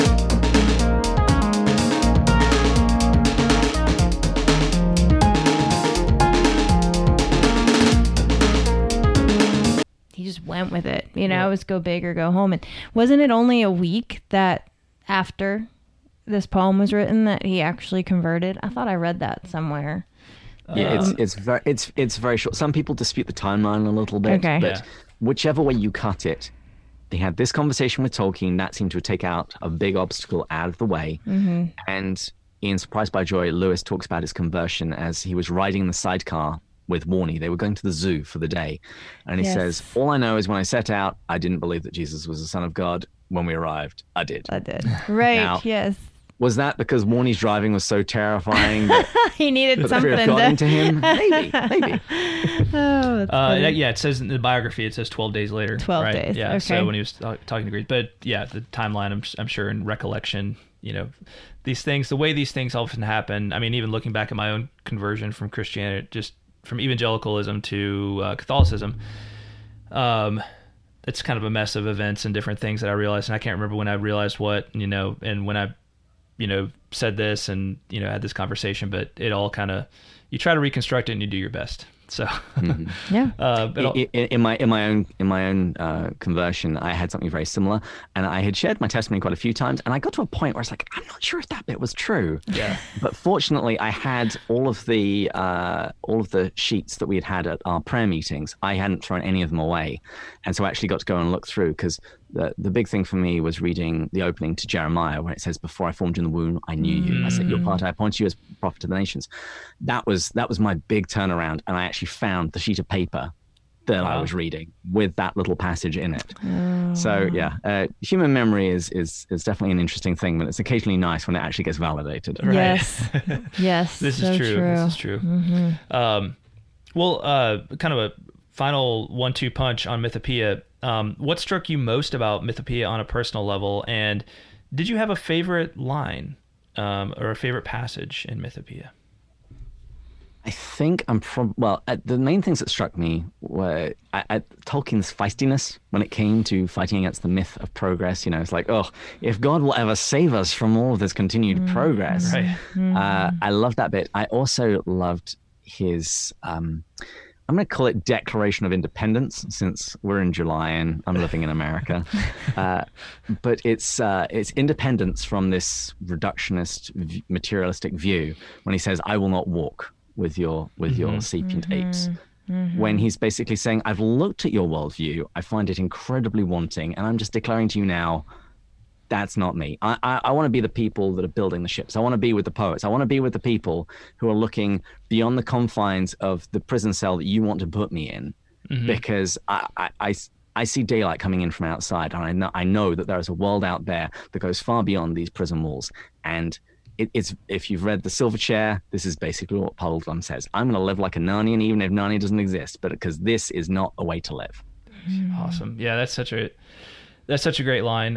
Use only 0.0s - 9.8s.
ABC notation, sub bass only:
X:1
M:4/4
L:1/16
Q:"Swing 16ths" 1/4=122
K:Bbdor
V:1 name="Sub bass" clef=bass
B,,,8 F,,, z D,, z4 z | B,,,8 B,,,2 F,,, A,,, A,,, z B,,, z | F,,,8 C,, z A,,, z4 z | F,,,8 F,,,6 z2 |
B,,,8 F,,, z D,, z4 z |]